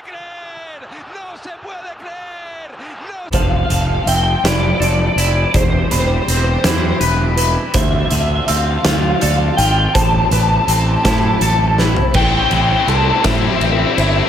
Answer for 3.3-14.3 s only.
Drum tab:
CC |------------|------------|------------|------------|
RD |------------|------------|------------|------------|
HH |x-x-x-x-x-x-|x-x-x-x-x-x-|x-x-x-x-x-x-|x-x-x-x-x---|
SD |------o-----|------o-----|------o-----|------o---o-|
FT |------------|------------|------------|-----------o|
BD |o-----------|o-----------|o-----------|o-----o-----|

CC |x-----------|
RD |--x-x-x-x-x-|
HH |------------|
SD |------o-----|
FT |------------|
BD |o-----o-----|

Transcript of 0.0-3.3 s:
creer, no se puede creer, no